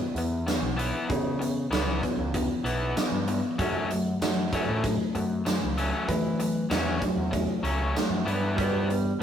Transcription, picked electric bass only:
0.15 0.57 E2 medium
0.61 0.90 B1 medium
1.10 1.66 C#3 medium
1.70 1.99 C#2 medium
2.17 2.46 C#2 medium
2.64 2.92 B1 medium
3.12 3.40 G2 medium
3.59 4.15 F#2 medium
4.21 4.63 F#2 medium
4.69 4.96 A2 medium
5.15 5.57 F#2 medium
5.63 5.91 C#2 medium
6.08 6.65 E3 medium
6.70 6.99 E2 medium
7.16 7.45 E2 medium
7.63 7.92 C#2 medium
8.10 8.25 F#2 medium
8.27 9.11 G2 loud

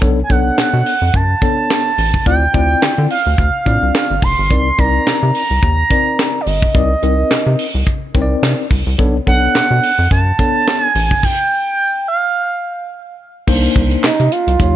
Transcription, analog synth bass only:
0.02 0.23 B1 loud
0.30 0.51 B1 medium
0.58 0.64 B2 soft
0.73 0.83 B2 loud
1.02 1.11 F2 medium
1.14 1.35 F#2 medium
1.98 2.19 A1 medium
2.26 2.47 D2 loud
2.54 2.75 D2 loud
2.82 2.88 D3 soft
2.98 3.07 D3 loud
3.26 3.35 D2 medium
3.38 3.50 D2 medium
3.66 3.78 A2 medium
3.82 3.91 C2 medium
4.11 4.20 G1 medium
4.22 4.34 F1 medium
4.38 4.52 G1 medium
4.51 4.71 C2 medium
4.79 5.00 C2 medium
5.07 5.13 C3 soft
5.23 5.32 C3 loud
5.50 5.60 C2 medium
5.63 5.84 D#2 medium
6.47 6.68 G1 medium
6.75 6.96 C2 loud
7.03 7.24 C2 loud
7.31 7.37 C3 soft
7.46 7.56 C3 loud
7.75 7.84 C2 medium
8.15 8.36 C2 medium
8.43 8.54 C3 loud
8.71 8.83 C2 medium
8.86 8.96 C2 loud
8.99 9.20 B1 loud
9.27 9.48 B1 medium
9.55 9.61 B2 soft
9.71 9.80 B2 loud
9.98 10.08 F2 medium
10.11 10.32 F#2 loud
10.95 11.16 A1 loud
13.48 13.69 C2 loud
13.76 13.97 C2 medium
14.04 14.10 C3 soft
14.20 14.29 C3 medium
14.47 14.57 C2 medium
14.60 14.76 D#2 loud

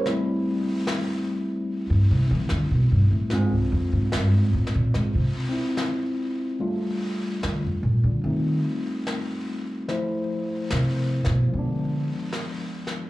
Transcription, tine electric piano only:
0.00 0.15 C#5 soft
0.07 3.31 G3 soft
0.07 3.32 A3 soft
0.07 3.31 C4 soft
0.07 3.32 E4 soft
3.32 6.61 G#3 soft
3.32 5.48 C4 soft
3.32 6.60 D4 soft
3.32 6.60 F4 soft
5.49 6.60 C4 soft
5.49 6.61 E4 soft
6.59 9.89 G3 soft
6.59 8.23 A3 soft
6.59 9.89 D4 soft
6.59 9.89 F4 soft
8.25 9.88 A3 soft
8.25 9.90 C4 soft
8.25 9.90 D#4 soft
9.89 11.46 F3 soft
9.89 11.52 A3 soft
9.89 11.52 E4 soft
9.89 11.52 C5 soft
11.48 13.09 F3 soft
11.52 13.09 G#3 soft
11.52 13.09 B3 soft
11.59 13.09 D4 soft

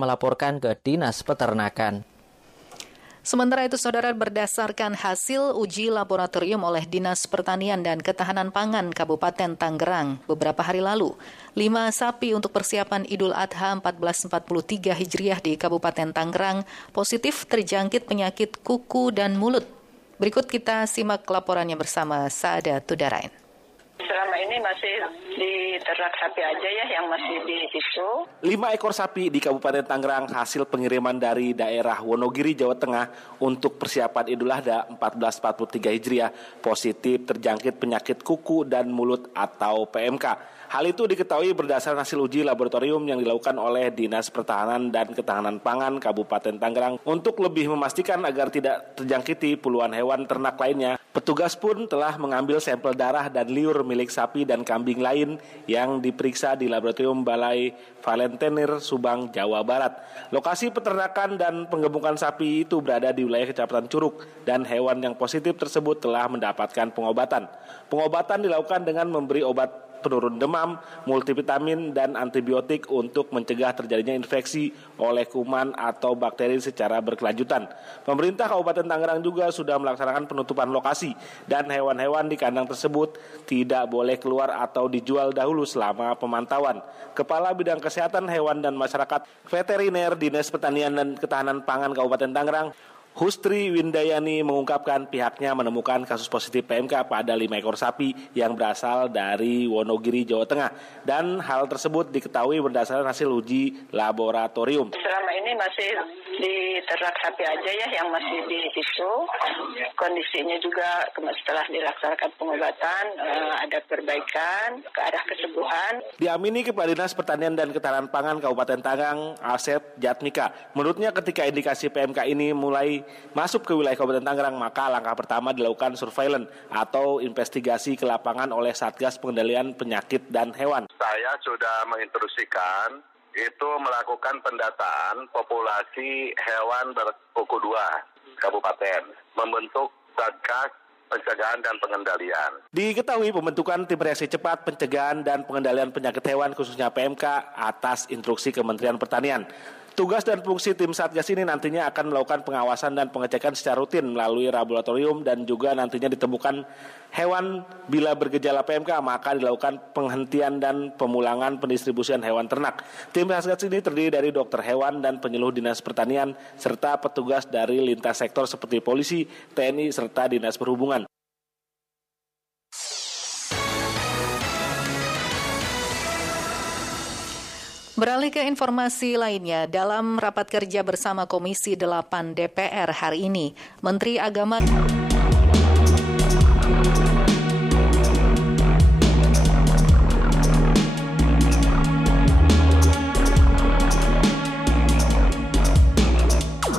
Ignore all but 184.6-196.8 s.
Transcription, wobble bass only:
184.60 184.87 A#1 loud
185.10 185.30 F#1 loud
185.32 185.96 D#2 loud
186.19 186.39 D#1 loud
186.41 187.26 D#1 medium
187.71 188.35 A#1 medium
188.58 188.78 F#1 medium
189.02 189.43 A#1 loud
189.45 189.65 F#1 loud
189.67 189.87 D#1 loud
189.89 190.74 D#1 loud
191.19 191.83 A#1 loud
192.06 192.26 F#1 loud
192.28 192.91 D#2 loud
193.15 193.35 D#1 loud
193.36 194.22 D#1 loud
194.67 195.30 A#1 medium
195.54 195.74 F#1 loud
195.97 196.39 A#1 loud

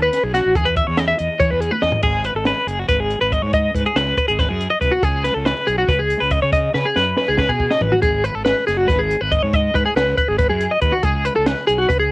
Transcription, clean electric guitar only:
0.02 0.23 B4 medium
0.23 0.33 G#4 medium
0.34 0.55 F#4 medium
0.55 0.66 G#4 medium
0.65 0.76 B4 medium
0.77 0.87 E5 medium
0.87 0.98 C#5 medium
0.98 1.07 D#5 medium
1.08 1.18 E5 medium
1.18 1.40 D#5 medium
1.40 1.50 C#5 medium
1.50 1.61 B4 medium
1.61 1.71 G#4 medium
1.71 1.82 B4 medium
1.82 2.03 D#5 medium
2.03 2.25 G#4 medium
2.25 2.36 B4 medium
2.36 2.46 A4 medium
2.46 2.67 B4 medium
2.67 2.79 G#4 medium
2.79 2.88 F#4 medium
2.88 3.00 B4 medium
3.00 3.20 G#4 medium
3.21 3.32 B4 medium
3.32 3.42 D#5 medium
3.42 3.53 C#5 medium
3.54 3.75 D#5 medium
3.75 3.85 B4 medium
3.86 3.96 G#4 medium
3.96 4.17 B4 medium
4.18 4.28 B4 medium
4.28 4.39 G#4 medium
4.39 4.49 B4 medium
4.49 4.70 G#4 medium
4.71 4.81 D#5 medium
4.81 4.92 B4 medium
4.92 5.03 F#4 medium
5.03 5.25 G#4 medium
5.25 5.35 B4 medium
5.35 5.45 A4 medium
5.45 5.67 B4 medium
5.67 5.78 G#4 medium
5.78 5.89 F#4 medium
5.89 6.00 B4 medium
5.99 6.21 G#4 medium
6.21 6.32 B4 medium
6.32 6.42 D#5 medium
6.42 6.53 C#5 medium
6.53 6.74 D#5 medium
6.75 6.85 B4 medium
6.86 6.96 G#4 medium
6.96 7.16 B4 medium
7.18 7.28 B4 medium
7.28 7.39 G#4 medium
7.39 7.50 B4 medium
7.49 7.71 G#4 medium
7.71 7.82 D#5 medium
7.82 7.93 B4 medium
7.92 8.02 F#4 medium
8.02 8.24 G#4 medium
8.24 8.35 B4 medium
8.35 8.44 A4 medium
8.45 8.66 B4 medium
8.67 8.77 G#4 medium
8.77 8.89 F#4 medium
8.88 8.99 B4 medium
8.99 9.21 G#4 medium
9.21 9.32 B4 medium
9.32 9.43 D#5 medium
9.43 9.54 C#5 medium
9.54 9.75 D#5 medium
9.75 9.85 B4 medium
9.85 9.96 G#4 medium
9.96 10.16 B4 medium
10.18 10.29 B4 medium
10.29 10.38 G#4 medium
10.39 10.49 B4 medium
10.50 10.71 G#4 medium
10.71 10.81 D#5 medium
10.82 10.93 B4 medium
10.92 11.03 F#4 medium
11.03 11.25 G#4 medium
11.25 11.35 B4 medium
11.36 11.46 A4 medium
11.46 11.67 B4 medium
11.67 11.78 G#4 medium
11.78 11.89 F#4 medium
11.89 11.99 B4 medium
12.00 12.11 G#4 medium

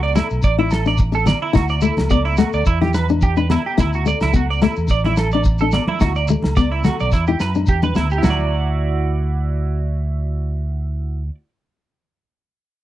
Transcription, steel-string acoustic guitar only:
0.16 0.38 A3 medium
0.59 0.80 E4 medium
0.86 1.08 D4 medium
1.12 1.23 D4 medium
1.26 1.48 B3 medium
1.53 1.76 E4 medium
1.82 2.04 A3 medium
2.10 2.32 B3 medium
2.38 2.60 A3 medium
2.81 3.03 E4 medium
3.10 3.31 D4 medium
3.37 3.47 D4 medium
3.50 3.72 B3 medium
3.78 4.00 E4 medium
4.06 4.28 A3 medium
4.33 4.55 B3 medium
4.62 4.84 A3 medium
5.06 5.27 E4 medium
5.35 5.55 D4 medium
5.62 5.71 D4 medium
5.74 5.96 B3 medium
6.02 6.23 E4 medium
6.30 6.51 A3 medium
6.57 6.79 B3 medium
6.85 7.06 A3 medium
7.28 7.50 E4 medium
7.56 7.77 D4 medium
7.83 7.93 D4 medium
7.96 8.18 B3 medium
8.23 muted steel-string acoustic guitar stroke medium

